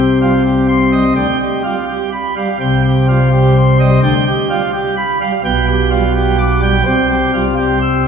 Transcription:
Already playing: C2 C3 G4
0.21 G3 F4
0.45 G4
0.68 C6
0.92 G3 D#5
1.16 D2 D3 G5
1.41 G4
1.64 G3 F4
1.88 G4
2.12 B5
2.37 G3 F5
2.60 C2 C3 G5
2.85 G4
3.08 G3 F4
3.32 G4
3.56 C6
3.80 G3 D#5
4.03 D2 D3 G5
4.27 G4
4.50 G3 F4
4.73 G4
4.97 B5
5.21 G3 F5
5.45 B1 B2 G5
5.68 G4
5.91 G3 F4
6.15 G4
6.38 D6
6.62 G3 G5
6.85 C2 C3 G5
7.09 G4
7.34 G3 F4
7.56 G4
7.81 E6

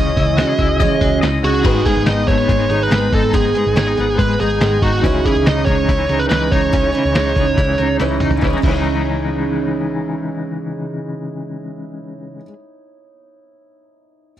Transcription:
Already playing: C#2 C#3 E3 G#3 C#4 E4 G#4 C#5 D#5
0.16 C#2 E4, kick, open hi-hat
0.37 G#3 C#4 D#4 F#4 G#4, snare, open hi-hat
0.47 G#4
0.58 C#2 E4, kick, open hi-hat
0.80 C#3 E3 G#3 C#4 D#4 G#4 D#5, kick, open hi-hat
1.01 C#2 F#4 G#4, kick, open hi-hat
1.21 C#2 G#3 C#4 D#4 E4 G#4 D#5, snare, open hi-hat
1.43 C#2 G#3 C#4 D#4 F#4 G#4, open hi-hat
1.54 G#4
1.62 G#1 G#2 D#3 G#3 B3 D#4 G#4 B4, kick, closed hi-hat, crash
1.85 G#3 B3 D#4 G#4, kick, closed hi-hat
1.97 G#1
2.06 G#1 G#2 D#3 G#3 B3 D#4 G#4 D#5, snare, closed hi-hat
2.27 G#1 G#3 A3 B3 D#4 G#4 C#5, kick, closed hi-hat
2.38 B3
2.48 G#1 G#3 B3 D#4 G#4, kick, closed hi-hat
2.69 G#1 G#3 B3 D#4 G#4, closed hi-hat
2.83 B4
2.91 G#1 G#2 D#3 G#3 B3 D#4 G#4, snare, closed hi-hat
3.12 G#1 D#4 A4, kick, open hi-hat
3.33 G#1 G#2 D#3 G#3 B3 D#4 G#4, kick, closed hi-hat
3.54 G#3 B3 D#4 G#4, closed hi-hat
3.67 G#1
3.76 G#1 G#2 D#3 G#3 B3 C#4 D#4 G#4, snare, closed hi-hat
3.87 D#4
3.97 G#1 G#3 B3 D#4 G#4, closed hi-hat
4.18 G#1 G#3 B3 D#4 G#4 B4, kick, closed hi-hat
4.40 G#1 G#3 B3 D#4 G#4, closed hi-hat
4.61 G#1 G#2 D#3 G#3 B3 D#4 G#4, snare, closed hi-hat
4.82 G#1 D#4 F#4, kick, open hi-hat
5.01 C#2 C#3 D#4 E4 C#5, kick, closed hi-hat
5.05 E3 G#3 C#4 D#4 G#4
5.25 E3 G#3 C#4 D#4 G#4, kick, closed hi-hat
5.36 C#2
5.46 C#2 C#3 E3 G#3 C#4 D#4 G#4 D#5, snare, closed hi-hat
5.66 C#2 G#3 C#4 D#4 G#4 C#5, kick, closed hi-hat
5.89 C#2 E3 G#3 C#4 D#4 G#4, kick, closed hi-hat
6.09 C#2 G#3 C#4 D#4 G#4, closed hi-hat
6.19 B4
6.29 C#2 C#3 E3 G#3 C#4 D#4 G#4 B4, snare, closed hi-hat
6.51 C#2 D#4 C#5, kick, open hi-hat
6.72 C#2 C#3 E3 G#3 C#4 D#4 G#4, kick, closed hi-hat
6.93 E3 G#3 C#4 D#4 G#4, closed hi-hat
7.05 C#2
7.15 C#2 C#3 E3 G#3 C#4 D#4 G#4, snare, closed hi-hat
7.35 C#2 G#3 C#4 D#4 G#4, kick, closed hi-hat
7.57 C#2 E3 G#3 C#4 D#4 G#4, kick, closed hi-hat
7.78 C#2 G#3 C#4 D#4 G#4, closed hi-hat
8.00 C#2 C#3 E3 G#3 C#4 D#4 E4 G#4 C#5, snare, closed hi-hat
8.20 C#2 D#4, mid tom, open hi-hat
8.31 floor tom
8.36 C#3 D#4
8.41 C#2 E3 G#3 E4 C#5, kick, snare
8.47 G#3 C#4 D#4
8.53 D#4 G#4
8.57 C#3 D#4
8.62 C#2 E3 G#3 E4, kick, crash
8.68 C#4 D#4 C#5
8.72 G#3 G#4
8.78 D#4

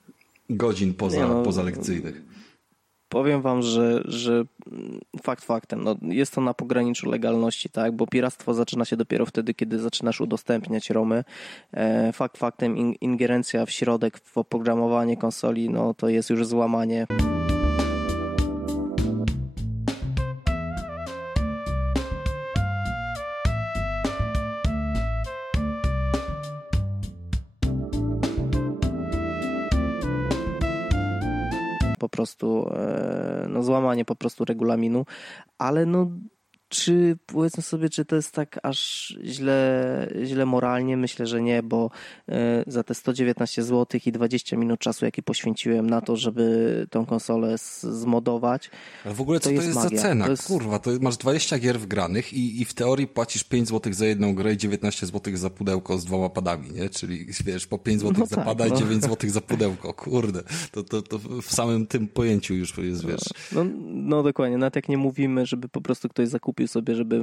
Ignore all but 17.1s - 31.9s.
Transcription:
Already playing: A2 G3 B3 D4 E4
17.19 E2 D4 D5, kick, closed hi-hat, shaker
17.49 D4, kick, closed hi-hat, shaker
17.63 D2
17.78 E4, snare, closed hi-hat, shaker
18.08 E2 E4, closed hi-hat, shaker
18.38 D4, kick, closed hi-hat
18.52 D2
18.68 D4, closed hi-hat, shaker
18.98 A2 E4, kick, snare, closed hi-hat, shaker
19.28 C2, kick, closed hi-hat
19.57 A1, closed hi-hat
19.88 snare, closed hi-hat
20.02 C3
20.17 C5, kick, closed hi-hat
20.47 E2 E5, kick, closed hi-hat
20.71 F5
20.77 E2 E5, closed hi-hat
20.89 D5
20.97 E5
21.07 C5, snare, closed hi-hat
21.36 D2 D5, kick, closed hi-hat
21.66 C2, closed hi-hat
21.96 C5, snare, closed hi-hat
22.11 D3
22.26 kick, closed hi-hat
22.55 G2 F5, kick, closed hi-hat
22.85 A#1, closed hi-hat
23.15 D5, closed hi-hat
23.45 A1 E5, kick, closed hi-hat
23.75 G1, closed hi-hat
24.05 D5, snare, closed hi-hat
24.19 A2
24.35 kick, closed hi-hat
24.65 D2 E5, kick, closed hi-hat
24.95 A1, snare, closed hi-hat
25.24 C5, closed hi-hat
25.54 D2 D5, kick, closed hi-hat
25.84 C2, kick, closed hi-hat
26.14 snare, closed hi-hat
26.28 D3
26.43 closed hi-hat
26.73 G2, kick, closed hi-hat
27.03 F2, closed hi-hat
27.33 kick, closed hi-hat
27.62 C2 G3 A3 C4 D4 E4, kick, closed hi-hat
27.92 A1 D4, closed hi-hat
28.23 E4, snare, closed hi-hat
28.37 C3
28.53 D4 C5, kick, closed hi-hat
28.82 E2 C4 E5, kick, closed hi-hat
29.12 E2 E4, closed hi-hat
29.42 C4, closed hi-hat
29.71 D2 E3 F3 A3 C4 D5, kick, closed hi-hat
30.01 C2 D4 B4, closed hi-hat
30.31 E4 C5, snare, closed hi-hat
30.47 D3
30.61 E4 E5, kick, closed hi-hat
30.91 G2 D4 F5, kick, closed hi-hat
31.21 A#1 D4 G5, closed hi-hat
31.51 E4 A5, snare, closed hi-hat
31.80 A1 E3 G3 B3 C4 E5, kick, closed hi-hat

